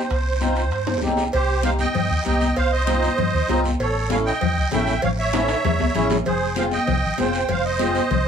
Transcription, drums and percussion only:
0.10 high timbale medium
0.10 long guiro medium
0.41 high conga medium
0.41 high timbale medium
0.41 short guiro medium
0.56 high timbale medium
0.56 short guiro medium
0.71 high timbale medium
0.71 long guiro medium
0.87 high conga medium
0.87 high timbale medium
0.97 low timbale medium
1.02 high conga medium
1.02 short guiro medium
1.07 low timbale medium
1.17 low timbale medium
1.17 short guiro medium
1.32 cowbell loud
1.32 long guiro medium
1.48 high conga soft
1.63 cowbell medium
1.63 high conga loud
1.63 short guiro medium
1.79 high conga medium
1.79 short guiro medium
1.94 cowbell medium
1.94 high conga soft
1.94 low conga medium
1.94 long guiro medium
2.25 cowbell medium
2.25 high conga medium
2.25 short guiro medium
2.41 high conga medium
2.41 short guiro medium
2.56 cowbell loud
2.56 long guiro medium
2.72 high conga soft
2.87 cowbell medium
2.87 high conga loud
2.87 short guiro medium
3.03 high conga medium
3.03 short guiro medium
3.18 cowbell medium
3.18 high conga soft
3.18 low conga medium
3.18 long guiro medium
3.49 cowbell medium
3.49 high conga loud
3.49 low timbale medium
3.49 short guiro medium
3.64 high conga medium
3.64 short guiro medium
3.80 cowbell loud
3.80 long guiro medium
3.95 high conga soft
4.10 cowbell medium
4.10 high conga loud
4.10 short guiro medium
4.27 short guiro medium
4.41 cowbell medium
4.41 high conga soft
4.41 low conga medium
4.41 long guiro medium
4.71 cowbell medium
4.71 high conga medium
4.71 low conga medium
4.71 low timbale medium
4.71 short guiro medium
4.87 high conga medium
4.87 short guiro medium
5.02 cowbell loud
5.02 low conga medium
5.02 long guiro medium
5.18 high conga soft
5.33 cowbell medium
5.33 high conga loud
5.33 high timbale medium
5.33 short guiro medium
5.48 high timbale loud
5.48 short guiro medium
5.64 cowbell medium
5.64 high conga soft
5.64 low conga loud
5.64 low timbale medium
5.64 long guiro medium
5.80 high conga medium
5.80 low timbale medium
5.94 cowbell medium
5.94 low conga medium
5.94 low timbale medium
5.94 short guiro medium
6.10 low conga medium
6.10 low timbale medium
6.10 short guiro medium
6.25 cowbell loud
6.25 low conga medium
6.25 long guiro medium
6.41 high conga soft
6.56 cowbell medium
6.56 high conga loud
6.56 short guiro medium
6.71 high conga medium
6.71 short guiro medium
6.87 cowbell medium
6.87 high conga soft
6.87 low conga medium
6.87 long guiro medium
7.18 cowbell medium
7.18 high conga medium
7.18 low timbale medium
7.18 short guiro medium
7.33 short guiro medium
7.48 cowbell loud
7.48 low conga medium
7.48 long guiro medium
7.64 high conga soft
7.79 cowbell medium
7.79 high conga loud
7.79 short guiro medium
7.95 high conga medium
7.95 short guiro medium
8.10 cowbell medium
8.10 high conga soft
8.10 low conga medium
8.10 long guiro medium

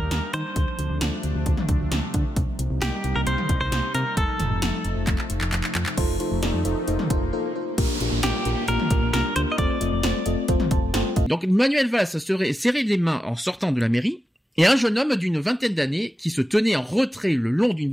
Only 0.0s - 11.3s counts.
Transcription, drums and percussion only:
0.11 snare loud
0.11 closed hi-hat medium
0.33 closed hi-hat medium
0.56 kick loud
0.56 closed hi-hat medium
0.79 closed hi-hat medium
1.01 snare loud
1.01 closed hi-hat medium
1.23 closed hi-hat medium
1.46 kick medium
1.46 closed hi-hat medium
1.57 mid tom medium
1.69 kick loud
1.69 closed hi-hat medium
1.92 snare loud
1.92 closed hi-hat medium
2.14 kick loud
2.14 closed hi-hat medium
2.36 kick loud
2.36 closed hi-hat medium
2.59 closed hi-hat medium
2.82 snare loud
2.82 closed hi-hat medium
3.04 closed hi-hat medium
3.27 closed hi-hat medium
3.38 mid tom medium
3.49 kick loud
3.49 closed hi-hat medium
3.72 snare loud
3.72 closed hi-hat medium
3.94 closed hi-hat medium
4.17 kick loud
4.17 closed hi-hat medium
4.39 closed hi-hat medium
4.39 mid tom medium
4.62 snare loud
4.62 closed hi-hat medium
4.85 closed hi-hat medium
5.07 kick medium
5.07 clap medium
5.07 closed hi-hat medium
5.19 clap medium
5.30 closed hi-hat medium
5.41 clap medium
5.52 clap medium
5.52 closed hi-hat medium
5.64 clap medium
5.75 clap loud
5.75 closed hi-hat medium
5.86 clap medium
5.98 kick loud
5.98 closed hi-hat medium
5.98 crash loud
6.20 closed hi-hat medium
6.43 snare loud
6.43 closed hi-hat medium
6.65 closed hi-hat medium
6.88 closed hi-hat medium
6.99 mid tom medium
7.10 kick loud
7.10 closed hi-hat medium
7.78 kick loud
7.78 closed hi-hat medium
7.78 crash loud
8.01 closed hi-hat medium
8.23 snare loud
8.23 closed hi-hat medium
8.45 closed hi-hat medium
8.68 closed hi-hat medium
8.79 mid tom loud
8.90 kick loud
8.90 closed hi-hat medium
9.14 snare loud
9.14 closed hi-hat medium
9.36 closed hi-hat medium
9.58 kick loud
9.58 closed hi-hat medium
9.81 closed hi-hat medium
10.03 snare loud
10.03 closed hi-hat medium
10.26 closed hi-hat medium
10.48 kick medium
10.48 closed hi-hat medium
10.60 mid tom loud
10.71 kick loud
10.71 closed hi-hat medium
10.94 snare loud
10.94 closed hi-hat medium
11.16 kick loud
11.16 closed hi-hat medium

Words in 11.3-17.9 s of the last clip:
Donc Manuel Valls serait serré les mains en sortant de la mairie. Et un jeune homme d'une vingtaine d'années qui se tenait en retrait le long d'une